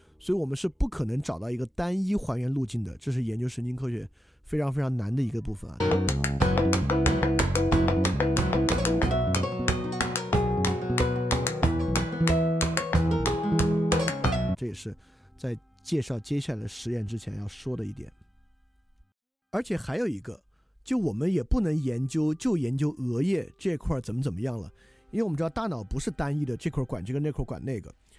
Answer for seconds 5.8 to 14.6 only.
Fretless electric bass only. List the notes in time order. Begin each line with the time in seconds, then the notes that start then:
5.92 F#2
6.07 C#2
6.40 F#1
6.65 F#2
6.81 C#2
7.22 C#2
7.39 F#1
7.71 F#1
7.97 F#2
8.13 C#2
8.54 C#2
8.70 A#1
9.03 B1
9.27 F#2
9.59 B2
10.33 B1
10.57 F#2
10.90 B2
11.63 E2
11.88 B1
12.20 E3
12.94 E2
13.19 B1
13.52 E3
14.24 B1
14.49 F#2